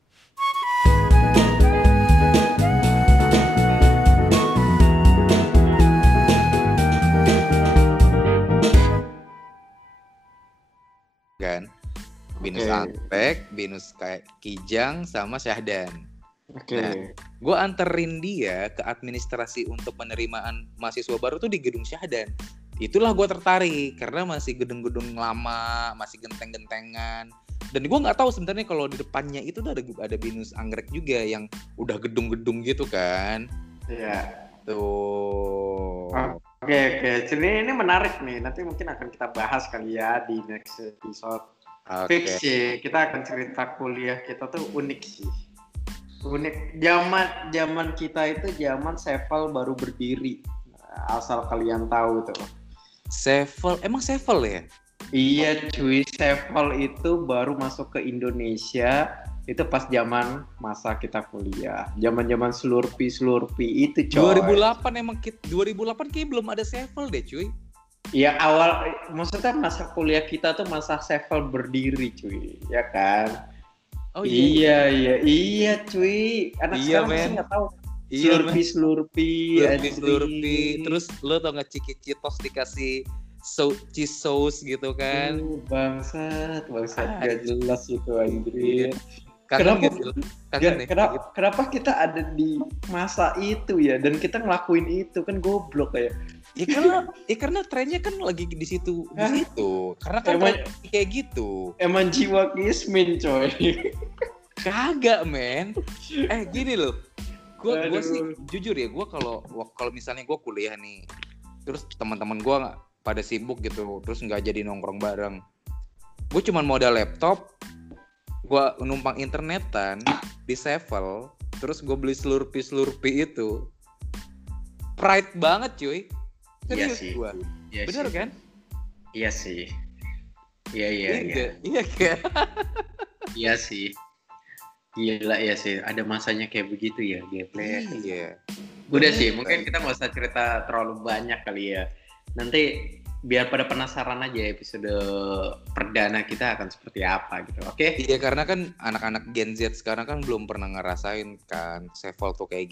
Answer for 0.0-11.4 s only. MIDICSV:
0, 0, Header, 1, 7, 480
1, 0, Start_track
1, 0, Key_signature, 5, "minor"
1, 0, Tempo, 491400
1, 842, Time_signature, 4, 2, 24, 8
1, 11130, End_track
2, 0, Start_track
2, 0, Title_t, "Flute"
2, 0, Program_c, 0, 73
2, 380, Note_on_c, 0, 85, 93
2, 525, Note_off_c, 0, 85, 0
2, 531, Note_on_c, 0, 85, 72
2, 618, Note_on_c, 0, 83, 105
2, 632, Note_off_c, 0, 85, 0
2, 1091, Note_off_c, 0, 83, 0
2, 1101, Note_on_c, 0, 80, 81
2, 1346, Note_on_c, 0, 82, 84
2, 1361, Note_off_c, 0, 80, 0
2, 1575, Note_off_c, 0, 82, 0
2, 1590, Note_on_c, 0, 80, 100
2, 2501, Note_off_c, 0, 80, 0
2, 2548, Note_on_c, 0, 78, 99
2, 4183, Note_off_c, 0, 78, 0
2, 4230, Note_on_c, 0, 85, 89
2, 4468, Note_on_c, 0, 83, 81
2, 4482, Note_off_c, 0, 85, 0
2, 4698, Note_on_c, 0, 82, 72
2, 4712, Note_off_c, 0, 83, 0
2, 5390, Note_off_c, 0, 82, 0
2, 5596, Note_on_c, 0, 82, 68
2, 5667, Note_on_c, 0, 80, 102
2, 5682, Note_off_c, 0, 82, 0
2, 6622, Note_on_c, 0, 79, 91
2, 6637, Note_off_c, 0, 80, 0
2, 8056, Note_off_c, 0, 79, 0
2, 8551, Note_on_c, 0, 83, 71
2, 8764, Note_off_c, 0, 83, 0
2, 11130, End_track
3, 0, Start_track
3, 0, Title_t, "Clean electric guitar"
3, 0, Program_c, 1, 27
3, 1317, Note_on_c, 1, 68, 76
3, 1325, Note_on_c, 1, 71, 73
3, 1331, Note_on_c, 1, 75, 80
3, 1425, Note_off_c, 1, 68, 0
3, 1429, Note_off_c, 1, 71, 0
3, 1432, Note_off_c, 1, 75, 0
3, 1686, Note_on_c, 1, 75, 56
3, 1694, Note_on_c, 1, 71, 47
3, 1700, Note_on_c, 1, 68, 51
3, 1767, Note_off_c, 1, 75, 0
3, 1771, Note_off_c, 1, 71, 0
3, 1774, Note_off_c, 1, 68, 0
3, 2285, Note_on_c, 1, 68, 83
3, 2290, Note_on_c, 1, 71, 84
3, 2298, Note_on_c, 1, 75, 85
3, 2390, Note_off_c, 1, 68, 0
3, 2392, Note_off_c, 1, 71, 0
3, 2396, Note_off_c, 1, 75, 0
3, 3249, Note_on_c, 1, 66, 81
3, 3255, Note_on_c, 1, 69, 79
3, 3261, Note_on_c, 1, 75, 85
3, 3354, Note_off_c, 1, 66, 0
3, 3357, Note_off_c, 1, 69, 0
3, 3359, Note_off_c, 1, 75, 0
3, 3607, Note_on_c, 1, 75, 58
3, 3614, Note_on_c, 1, 69, 51
3, 3621, Note_on_c, 1, 66, 47
3, 3690, Note_off_c, 1, 75, 0
3, 3694, Note_off_c, 1, 69, 0
3, 3697, Note_off_c, 1, 66, 0
3, 4205, Note_on_c, 1, 66, 81
3, 4213, Note_on_c, 1, 69, 78
3, 4219, Note_on_c, 1, 75, 74
3, 4312, Note_off_c, 1, 66, 0
3, 4317, Note_off_c, 1, 69, 0
3, 4320, Note_off_c, 1, 75, 0
3, 5171, Note_on_c, 1, 66, 73
3, 5181, Note_on_c, 1, 68, 98
3, 5185, Note_on_c, 1, 76, 98
3, 5276, Note_off_c, 1, 66, 0
3, 5281, Note_off_c, 1, 68, 0
3, 5283, Note_off_c, 1, 76, 0
3, 5533, Note_on_c, 1, 76, 61
3, 5540, Note_on_c, 1, 68, 54
3, 5546, Note_on_c, 1, 66, 49
3, 5614, Note_off_c, 1, 76, 0
3, 5618, Note_off_c, 1, 68, 0
3, 5621, Note_off_c, 1, 66, 0
3, 6136, Note_on_c, 1, 66, 77
3, 6144, Note_on_c, 1, 68, 73
3, 6149, Note_on_c, 1, 76, 83
3, 6239, Note_off_c, 1, 66, 0
3, 6243, Note_off_c, 1, 68, 0
3, 6246, Note_off_c, 1, 76, 0
3, 7096, Note_on_c, 1, 67, 82
3, 7103, Note_on_c, 1, 70, 81
3, 7109, Note_on_c, 1, 75, 98
3, 7198, Note_off_c, 1, 67, 0
3, 7202, Note_off_c, 1, 70, 0
3, 7205, Note_off_c, 1, 75, 0
3, 7454, Note_on_c, 1, 75, 60
3, 7461, Note_on_c, 1, 70, 52
3, 7470, Note_on_c, 1, 67, 49
3, 7535, Note_off_c, 1, 75, 0
3, 7538, Note_off_c, 1, 70, 0
3, 7542, Note_off_c, 1, 67, 0
3, 8056, Note_on_c, 1, 67, 78
3, 8066, Note_on_c, 1, 70, 75
3, 8070, Note_on_c, 1, 75, 82
3, 8157, Note_off_c, 1, 67, 0
3, 8163, Note_off_c, 1, 70, 0
3, 8165, Note_off_c, 1, 75, 0
3, 8536, Note_on_c, 1, 68, 71
3, 8544, Note_on_c, 1, 71, 77
3, 8552, Note_on_c, 1, 75, 94
3, 8676, Note_off_c, 1, 68, 0
3, 8681, Note_off_c, 1, 71, 0
3, 8685, Note_off_c, 1, 75, 0
3, 11130, End_track
4, 0, Start_track
4, 0, Title_t, "Grand piano"
4, 0, Program_c, 2, 0
4, 826, Note_on_c, 2, 59, 82
4, 833, Note_on_c, 2, 63, 71
4, 834, Note_on_c, 2, 68, 76
4, 839, Note_on_c, 2, 71, 89
4, 1122, Note_off_c, 2, 59, 0
4, 1125, Note_off_c, 2, 63, 0
4, 1126, Note_off_c, 2, 68, 0
4, 1128, Note_off_c, 2, 71, 0
4, 1184, Note_on_c, 2, 59, 76
4, 1190, Note_on_c, 2, 63, 63
4, 1195, Note_on_c, 2, 68, 72
4, 1202, Note_on_c, 2, 71, 78
4, 1481, Note_off_c, 2, 59, 0
4, 1484, Note_off_c, 2, 63, 0
4, 1486, Note_off_c, 2, 68, 0
4, 1490, Note_off_c, 2, 71, 0
4, 1547, Note_on_c, 2, 59, 69
4, 1553, Note_on_c, 2, 63, 62
4, 1554, Note_on_c, 2, 68, 61
4, 1560, Note_on_c, 2, 71, 69
4, 1747, Note_off_c, 2, 59, 0
4, 1750, Note_off_c, 2, 63, 0
4, 1751, Note_off_c, 2, 68, 0
4, 1753, Note_off_c, 2, 71, 0
4, 1792, Note_on_c, 2, 59, 71
4, 1800, Note_on_c, 2, 63, 64
4, 1801, Note_on_c, 2, 68, 66
4, 1806, Note_on_c, 2, 71, 82
4, 2086, Note_off_c, 2, 59, 0
4, 2090, Note_off_c, 2, 63, 0
4, 2090, Note_off_c, 2, 68, 0
4, 2093, Note_off_c, 2, 71, 0
4, 2150, Note_on_c, 2, 59, 82
4, 2156, Note_on_c, 2, 63, 73
4, 2162, Note_on_c, 2, 68, 77
4, 2164, Note_on_c, 2, 71, 90
4, 2446, Note_off_c, 2, 59, 0
4, 2448, Note_off_c, 2, 63, 0
4, 2451, Note_off_c, 2, 68, 0
4, 2452, Note_off_c, 2, 71, 0
4, 2508, Note_on_c, 2, 59, 69
4, 2516, Note_on_c, 2, 63, 66
4, 2521, Note_on_c, 2, 68, 60
4, 2522, Note_on_c, 2, 71, 79
4, 2709, Note_off_c, 2, 59, 0
4, 2713, Note_off_c, 2, 63, 0
4, 2716, Note_off_c, 2, 68, 0
4, 2716, Note_off_c, 2, 71, 0
4, 2752, Note_on_c, 2, 59, 76
4, 2758, Note_on_c, 2, 63, 65
4, 2766, Note_on_c, 2, 66, 60
4, 2766, Note_on_c, 2, 69, 80
4, 3047, Note_off_c, 2, 59, 0
4, 3050, Note_off_c, 2, 63, 0
4, 3054, Note_off_c, 2, 66, 0
4, 3054, Note_off_c, 2, 69, 0
4, 3112, Note_on_c, 2, 59, 80
4, 3113, Note_on_c, 2, 63, 79
4, 3119, Note_on_c, 2, 66, 76
4, 3123, Note_on_c, 2, 69, 96
4, 3408, Note_off_c, 2, 59, 0
4, 3408, Note_off_c, 2, 63, 0
4, 3411, Note_off_c, 2, 66, 0
4, 3413, Note_off_c, 2, 69, 0
4, 3469, Note_on_c, 2, 59, 83
4, 3473, Note_on_c, 2, 63, 66
4, 3478, Note_on_c, 2, 66, 76
4, 3481, Note_on_c, 2, 69, 85
4, 3671, Note_off_c, 2, 59, 0
4, 3673, Note_off_c, 2, 63, 0
4, 3675, Note_off_c, 2, 66, 0
4, 3677, Note_off_c, 2, 69, 0
4, 3713, Note_on_c, 2, 59, 86
4, 3715, Note_on_c, 2, 63, 88
4, 3719, Note_on_c, 2, 66, 80
4, 3726, Note_on_c, 2, 69, 88
4, 4009, Note_off_c, 2, 59, 0
4, 4010, Note_off_c, 2, 63, 0
4, 4012, Note_off_c, 2, 66, 0
4, 4015, Note_off_c, 2, 69, 0
4, 4074, Note_on_c, 2, 59, 65
4, 4079, Note_on_c, 2, 63, 67
4, 4086, Note_on_c, 2, 66, 70
4, 4090, Note_on_c, 2, 69, 81
4, 4369, Note_off_c, 2, 59, 0
4, 4372, Note_off_c, 2, 63, 0
4, 4376, Note_off_c, 2, 66, 0
4, 4378, Note_off_c, 2, 69, 0
4, 4440, Note_on_c, 2, 59, 77
4, 4446, Note_on_c, 2, 63, 62
4, 4450, Note_on_c, 2, 66, 67
4, 4455, Note_on_c, 2, 69, 76
4, 4637, Note_off_c, 2, 59, 0
4, 4640, Note_off_c, 2, 63, 0
4, 4642, Note_off_c, 2, 66, 0
4, 4645, Note_off_c, 2, 69, 0
4, 4678, Note_on_c, 2, 59, 72
4, 4682, Note_on_c, 2, 64, 71
4, 4687, Note_on_c, 2, 66, 71
4, 4691, Note_on_c, 2, 68, 82
4, 4972, Note_off_c, 2, 59, 0
4, 4974, Note_off_c, 2, 64, 0
4, 4976, Note_off_c, 2, 66, 0
4, 4979, Note_off_c, 2, 68, 0
4, 5039, Note_on_c, 2, 59, 74
4, 5044, Note_on_c, 2, 64, 70
4, 5050, Note_on_c, 2, 66, 65
4, 5054, Note_on_c, 2, 68, 84
4, 5332, Note_off_c, 2, 59, 0
4, 5335, Note_off_c, 2, 64, 0
4, 5338, Note_off_c, 2, 66, 0
4, 5340, Note_off_c, 2, 68, 0
4, 5398, Note_on_c, 2, 59, 77
4, 5403, Note_on_c, 2, 64, 72
4, 5409, Note_on_c, 2, 66, 68
4, 5415, Note_on_c, 2, 68, 92
4, 5597, Note_off_c, 2, 59, 0
4, 5599, Note_off_c, 2, 64, 0
4, 5602, Note_off_c, 2, 66, 0
4, 5605, Note_off_c, 2, 68, 0
4, 5641, Note_on_c, 2, 59, 70
4, 5642, Note_on_c, 2, 64, 67
4, 5646, Note_on_c, 2, 66, 69
4, 5651, Note_on_c, 2, 68, 78
4, 5934, Note_off_c, 2, 59, 0
4, 5934, Note_off_c, 2, 64, 0
4, 5936, Note_off_c, 2, 66, 0
4, 5939, Note_off_c, 2, 68, 0
4, 6000, Note_on_c, 2, 59, 74
4, 6002, Note_on_c, 2, 64, 64
4, 6009, Note_on_c, 2, 66, 61
4, 6012, Note_on_c, 2, 68, 78
4, 6293, Note_off_c, 2, 59, 0
4, 6294, Note_off_c, 2, 64, 0
4, 6298, Note_off_c, 2, 66, 0
4, 6299, Note_off_c, 2, 68, 0
4, 6361, Note_on_c, 2, 59, 87
4, 6366, Note_on_c, 2, 64, 76
4, 6371, Note_on_c, 2, 66, 74
4, 6376, Note_on_c, 2, 68, 100
4, 6558, Note_off_c, 2, 59, 0
4, 6561, Note_off_c, 2, 64, 0
4, 6563, Note_off_c, 2, 66, 0
4, 6565, Note_off_c, 2, 68, 0
4, 6604, Note_on_c, 2, 58, 69
4, 6609, Note_on_c, 2, 63, 61
4, 6614, Note_on_c, 2, 67, 63
4, 6616, Note_on_c, 2, 70, 73
4, 6895, Note_off_c, 2, 58, 0
4, 6897, Note_off_c, 2, 63, 0
4, 6900, Note_off_c, 2, 67, 0
4, 6901, Note_off_c, 2, 70, 0
4, 6957, Note_on_c, 2, 58, 66
4, 6964, Note_on_c, 2, 63, 65
4, 6967, Note_on_c, 2, 67, 66
4, 6975, Note_on_c, 2, 70, 78
4, 7251, Note_off_c, 2, 58, 0
4, 7255, Note_off_c, 2, 63, 0
4, 7256, Note_off_c, 2, 67, 0
4, 7260, Note_off_c, 2, 70, 0
4, 7316, Note_on_c, 2, 58, 74
4, 7323, Note_on_c, 2, 63, 79
4, 7329, Note_on_c, 2, 67, 73
4, 7330, Note_on_c, 2, 70, 89
4, 7515, Note_off_c, 2, 58, 0
4, 7518, Note_off_c, 2, 63, 0
4, 7521, Note_off_c, 2, 67, 0
4, 7522, Note_off_c, 2, 70, 0
4, 7563, Note_on_c, 2, 58, 78
4, 7565, Note_on_c, 2, 63, 77
4, 7572, Note_on_c, 2, 67, 78
4, 7578, Note_on_c, 2, 70, 100
4, 7854, Note_off_c, 2, 58, 0
4, 7854, Note_off_c, 2, 63, 0
4, 7858, Note_off_c, 2, 67, 0
4, 7861, Note_off_c, 2, 70, 0
4, 7925, Note_on_c, 2, 58, 83
4, 7930, Note_on_c, 2, 63, 74
4, 7934, Note_on_c, 2, 67, 74
4, 7941, Note_on_c, 2, 70, 88
4, 8214, Note_off_c, 2, 58, 0
4, 8217, Note_off_c, 2, 63, 0
4, 8219, Note_off_c, 2, 67, 0
4, 8222, Note_off_c, 2, 70, 0
4, 8286, Note_on_c, 2, 58, 79
4, 8294, Note_on_c, 2, 63, 74
4, 8297, Note_on_c, 2, 67, 73
4, 8304, Note_on_c, 2, 70, 96
4, 8479, Note_off_c, 2, 58, 0
4, 8483, Note_off_c, 2, 63, 0
4, 8484, Note_off_c, 2, 67, 0
4, 8488, Note_off_c, 2, 70, 0
4, 8532, Note_on_c, 2, 71, 88
4, 8534, Note_on_c, 2, 68, 75
4, 8536, Note_on_c, 2, 59, 72
4, 8536, Note_on_c, 2, 63, 76
4, 8754, Note_off_c, 2, 71, 0
4, 8755, Note_off_c, 2, 68, 0
4, 8756, Note_off_c, 2, 59, 0
4, 8756, Note_off_c, 2, 63, 0
4, 11130, End_track
5, 0, Start_track
5, 0, Title_t, "Tonewheel organ"
5, 0, Program_c, 3, 16
5, 835, Note_on_c, 3, 68, 62
5, 836, Note_on_c, 3, 59, 55
5, 836, Note_on_c, 3, 63, 52
5, 838, Note_on_c, 3, 56, 57
5, 2745, Note_off_c, 3, 59, 0
5, 2745, Note_off_c, 3, 68, 0
5, 2747, Note_off_c, 3, 56, 0
5, 2761, Note_on_c, 3, 59, 53
5, 2763, Note_on_c, 3, 66, 68
5, 2765, Note_on_c, 3, 57, 59
5, 4650, Note_off_c, 3, 63, 0
5, 4672, Note_off_c, 3, 57, 0
5, 4684, Note_on_c, 3, 56, 65
5, 4685, Note_on_c, 3, 64, 60
5, 6572, Note_off_c, 3, 59, 0
5, 6573, Note_off_c, 3, 66, 0
5, 6590, Note_off_c, 3, 56, 0
5, 6590, Note_off_c, 3, 64, 0
5, 6610, Note_on_c, 3, 55, 67
5, 6610, Note_on_c, 3, 63, 54
5, 6614, Note_on_c, 3, 58, 61
5, 6618, Note_on_c, 3, 67, 70
5, 8509, Note_off_c, 3, 55, 0
5, 8509, Note_off_c, 3, 63, 0
5, 8511, Note_off_c, 3, 58, 0
5, 8513, Note_off_c, 3, 67, 0
5, 8530, Note_on_c, 3, 56, 60
5, 8534, Note_on_c, 3, 59, 54
5, 8535, Note_on_c, 3, 68, 67
5, 8537, Note_on_c, 3, 63, 58
5, 8753, Note_off_c, 3, 56, 0
5, 8754, Note_off_c, 3, 59, 0
5, 8755, Note_off_c, 3, 68, 0
5, 8756, Note_off_c, 3, 63, 0
5, 11130, End_track
6, 0, Start_track
6, 0, Title_t, "Fingered electric bass"
6, 0, Program_c, 4, 33
6, 837, Note_on_c, 4, 32, 79
6, 1021, Note_off_c, 4, 32, 0
6, 1080, Note_on_c, 4, 34, 74
6, 1565, Note_off_c, 4, 34, 0
6, 1565, Note_on_c, 4, 32, 82
6, 1747, Note_off_c, 4, 32, 0
6, 1801, Note_on_c, 4, 44, 100
6, 1985, Note_off_c, 4, 44, 0
6, 2046, Note_on_c, 4, 39, 83
6, 2320, Note_off_c, 4, 39, 0
6, 2519, Note_on_c, 4, 32, 87
6, 2613, Note_off_c, 4, 32, 0
6, 2642, Note_on_c, 4, 36, 81
6, 2736, Note_off_c, 4, 36, 0
6, 2764, Note_on_c, 4, 35, 97
6, 2948, Note_off_c, 4, 35, 0
6, 3005, Note_on_c, 4, 37, 74
6, 3371, Note_off_c, 4, 37, 0
6, 3484, Note_on_c, 4, 35, 81
6, 3669, Note_off_c, 4, 35, 0
6, 3728, Note_on_c, 4, 47, 114
6, 3911, Note_off_c, 4, 47, 0
6, 3971, Note_on_c, 4, 30, 86
6, 4245, Note_off_c, 4, 30, 0
6, 4454, Note_on_c, 4, 35, 83
6, 4544, Note_off_c, 4, 35, 0
6, 4575, Note_on_c, 4, 41, 70
6, 4665, Note_off_c, 4, 41, 0
6, 4690, Note_on_c, 4, 40, 103
6, 4934, Note_off_c, 4, 40, 0
6, 4934, Note_on_c, 4, 42, 81
6, 5298, Note_off_c, 4, 42, 0
6, 5415, Note_on_c, 4, 40, 79
6, 5596, Note_off_c, 4, 40, 0
6, 5656, Note_on_c, 4, 52, 103
6, 5837, Note_off_c, 4, 52, 0
6, 5896, Note_on_c, 4, 35, 72
6, 6077, Note_off_c, 4, 35, 0
6, 6137, Note_on_c, 4, 28, 78
6, 6409, Note_off_c, 4, 28, 0
6, 6495, Note_on_c, 4, 32, 76
6, 6585, Note_off_c, 4, 32, 0
6, 6616, Note_on_c, 4, 39, 95
6, 6797, Note_off_c, 4, 39, 0
6, 6856, Note_on_c, 4, 40, 84
6, 7218, Note_off_c, 4, 40, 0
6, 7334, Note_on_c, 4, 39, 86
6, 7515, Note_off_c, 4, 39, 0
6, 7580, Note_on_c, 4, 51, 104
6, 7759, Note_off_c, 4, 51, 0
6, 7823, Note_on_c, 4, 34, 90
6, 8000, Note_off_c, 4, 34, 0
6, 8055, Note_on_c, 4, 31, 82
6, 8235, Note_off_c, 4, 31, 0
6, 8291, Note_on_c, 4, 33, 73
6, 8381, Note_off_c, 4, 33, 0
6, 8531, Note_on_c, 4, 32, 86
6, 8753, Note_off_c, 4, 32, 0
6, 11130, End_track
7, 0, Start_track
7, 0, Title_t, "Drums"
7, 836, Note_on_c, 9, 36, 94
7, 838, Note_on_c, 9, 42, 82
7, 934, Note_off_c, 9, 36, 0
7, 935, Note_off_c, 9, 42, 0
7, 1079, Note_on_c, 9, 42, 57
7, 1081, Note_on_c, 9, 36, 89
7, 1176, Note_off_c, 9, 42, 0
7, 1178, Note_off_c, 9, 36, 0
7, 1309, Note_on_c, 9, 42, 79
7, 1327, Note_on_c, 9, 38, 104
7, 1406, Note_off_c, 9, 42, 0
7, 1425, Note_off_c, 9, 38, 0
7, 1563, Note_on_c, 9, 36, 77
7, 1566, Note_on_c, 9, 42, 57
7, 1661, Note_off_c, 9, 36, 0
7, 1663, Note_off_c, 9, 42, 0
7, 1802, Note_on_c, 9, 36, 87
7, 1804, Note_on_c, 9, 42, 60
7, 1900, Note_off_c, 9, 36, 0
7, 1902, Note_off_c, 9, 42, 0
7, 2036, Note_on_c, 9, 42, 60
7, 2045, Note_on_c, 9, 36, 79
7, 2134, Note_off_c, 9, 42, 0
7, 2143, Note_off_c, 9, 36, 0
7, 2282, Note_on_c, 9, 42, 92
7, 2284, Note_on_c, 9, 38, 98
7, 2380, Note_off_c, 9, 42, 0
7, 2382, Note_off_c, 9, 38, 0
7, 2524, Note_on_c, 9, 42, 69
7, 2622, Note_off_c, 9, 42, 0
7, 2763, Note_on_c, 9, 42, 83
7, 2861, Note_off_c, 9, 42, 0
7, 3006, Note_on_c, 9, 42, 60
7, 3008, Note_on_c, 9, 36, 82
7, 3104, Note_off_c, 9, 42, 0
7, 3105, Note_off_c, 9, 36, 0
7, 3126, Note_on_c, 9, 42, 48
7, 3223, Note_off_c, 9, 42, 0
7, 3233, Note_on_c, 9, 42, 76
7, 3251, Note_on_c, 9, 38, 110
7, 3330, Note_off_c, 9, 42, 0
7, 3349, Note_off_c, 9, 38, 0
7, 3490, Note_on_c, 9, 42, 70
7, 3587, Note_off_c, 9, 42, 0
7, 3728, Note_on_c, 9, 36, 78
7, 3730, Note_on_c, 9, 42, 66
7, 3826, Note_off_c, 9, 36, 0
7, 3828, Note_off_c, 9, 42, 0
7, 3959, Note_on_c, 9, 42, 59
7, 3971, Note_on_c, 9, 36, 77
7, 4057, Note_off_c, 9, 42, 0
7, 4069, Note_off_c, 9, 36, 0
7, 4212, Note_on_c, 9, 42, 88
7, 4215, Note_on_c, 9, 38, 102
7, 4310, Note_off_c, 9, 42, 0
7, 4312, Note_off_c, 9, 38, 0
7, 4451, Note_on_c, 9, 46, 52
7, 4548, Note_off_c, 9, 46, 0
7, 4688, Note_on_c, 9, 42, 86
7, 4689, Note_on_c, 9, 36, 97
7, 4786, Note_off_c, 9, 42, 0
7, 4787, Note_off_c, 9, 36, 0
7, 4931, Note_on_c, 9, 42, 63
7, 4934, Note_on_c, 9, 36, 84
7, 5029, Note_off_c, 9, 42, 0
7, 5031, Note_off_c, 9, 36, 0
7, 5163, Note_on_c, 9, 42, 71
7, 5182, Note_on_c, 9, 38, 103
7, 5261, Note_off_c, 9, 42, 0
7, 5280, Note_off_c, 9, 38, 0
7, 5417, Note_on_c, 9, 36, 84
7, 5417, Note_on_c, 9, 42, 65
7, 5514, Note_off_c, 9, 36, 0
7, 5515, Note_off_c, 9, 42, 0
7, 5656, Note_on_c, 9, 36, 71
7, 5661, Note_on_c, 9, 42, 64
7, 5753, Note_off_c, 9, 36, 0
7, 5759, Note_off_c, 9, 42, 0
7, 5889, Note_on_c, 9, 42, 60
7, 5897, Note_on_c, 9, 36, 76
7, 5987, Note_off_c, 9, 42, 0
7, 5995, Note_off_c, 9, 36, 0
7, 6135, Note_on_c, 9, 42, 85
7, 6137, Note_on_c, 9, 38, 99
7, 6232, Note_off_c, 9, 42, 0
7, 6234, Note_off_c, 9, 38, 0
7, 6376, Note_on_c, 9, 42, 70
7, 6473, Note_off_c, 9, 42, 0
7, 6618, Note_on_c, 9, 42, 82
7, 6715, Note_off_c, 9, 42, 0
7, 6746, Note_on_c, 9, 38, 36
7, 6844, Note_off_c, 9, 38, 0
7, 6857, Note_on_c, 9, 42, 59
7, 6955, Note_off_c, 9, 42, 0
7, 7088, Note_on_c, 9, 42, 70
7, 7106, Note_on_c, 9, 38, 120
7, 7185, Note_off_c, 9, 42, 0
7, 7204, Note_off_c, 9, 38, 0
7, 7347, Note_on_c, 9, 42, 68
7, 7445, Note_off_c, 9, 42, 0
7, 7464, Note_on_c, 9, 38, 31
7, 7562, Note_off_c, 9, 38, 0
7, 7579, Note_on_c, 9, 36, 79
7, 7583, Note_on_c, 9, 42, 66
7, 7677, Note_off_c, 9, 36, 0
7, 7680, Note_off_c, 9, 42, 0
7, 7809, Note_on_c, 9, 42, 64
7, 7819, Note_on_c, 9, 36, 83
7, 7907, Note_off_c, 9, 42, 0
7, 7917, Note_off_c, 9, 36, 0
7, 8420, Note_on_c, 9, 38, 79
7, 8518, Note_off_c, 9, 38, 0
7, 8534, Note_on_c, 9, 36, 93
7, 8535, Note_on_c, 9, 49, 78
7, 8631, Note_off_c, 9, 36, 0
7, 8633, Note_off_c, 9, 49, 0
7, 11130, End_track
0, 0, End_of_file